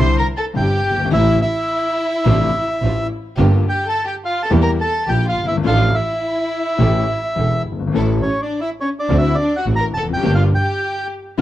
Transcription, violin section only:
0.00 0.16 C5 medium
0.18 0.26 A#4 medium
0.37 0.45 A4 medium
0.57 1.09 G4 medium
1.13 1.39 E4 medium
1.41 3.07 E4 medium
3.68 3.85 G4 medium
3.86 4.04 A4 medium
4.05 4.14 G4 medium
4.25 4.42 F4 medium
4.44 4.52 A4 medium
4.61 4.70 A#4 medium
4.80 5.06 A4 medium
5.08 5.26 G4 medium
5.27 5.45 F4 medium
5.46 5.54 E4 medium
5.63 5.91 F4 medium
5.93 7.62 E4 medium
8.22 8.41 C#4 medium
8.42 8.60 D4 medium
8.60 8.69 E4 medium
8.81 8.90 C#4 medium
9.00 9.18 D4 medium
9.20 9.38 E4 medium
9.39 9.57 D4 medium
9.58 9.66 F#4 medium
9.78 9.86 A#4 medium
9.97 10.05 A4 medium
10.17 10.33 G4 medium
10.36 10.44 F4 medium
10.56 11.08 G4 medium
11.38 11.41 F4 medium

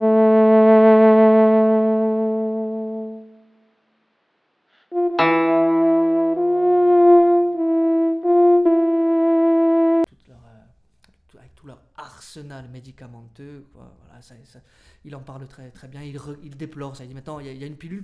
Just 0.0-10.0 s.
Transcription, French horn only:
0.00 3.23 A3 medium
4.93 5.09 F4 medium
5.10 5.24 F4 medium
5.23 6.36 E4 medium
6.37 7.50 F4 medium
7.56 8.19 E4 medium
8.24 8.59 F4 medium
8.65 10.04 E4 medium

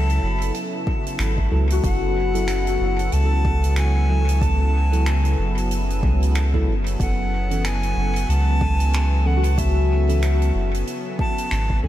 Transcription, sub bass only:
0.00 0.20 C#2 loud
0.23 0.51 F#1 loud
1.19 1.48 G#1 medium
1.51 1.80 C#2 medium
1.84 2.78 F#1 medium
2.80 3.09 F#1 loud
3.12 5.36 C#2 loud
5.38 6.04 F#1 loud
6.03 6.69 C#2 loud
6.67 6.96 F#1 medium
7.00 7.94 F#1 medium
7.96 8.25 F#1 loud
8.28 10.52 C#2 loud
10.54 10.84 F#1 loud
11.51 11.80 G#1 medium
11.84 11.88 C#2 medium

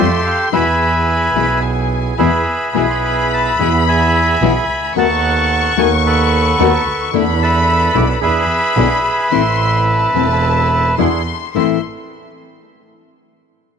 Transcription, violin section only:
0.00 0.53 C6 loud
0.53 1.06 B5 loud
1.07 1.59 B5 loud
1.62 2.19 G#5 medium
2.19 2.44 B5 medium
2.46 4.91 B5 loud
4.94 7.13 C#6 loud
7.13 8.21 B5 loud
8.23 9.28 B5 loud
9.31 9.87 C6 loud
9.87 10.94 A5 loud
10.98 11.53 C6 medium
11.54 11.80 C6 medium

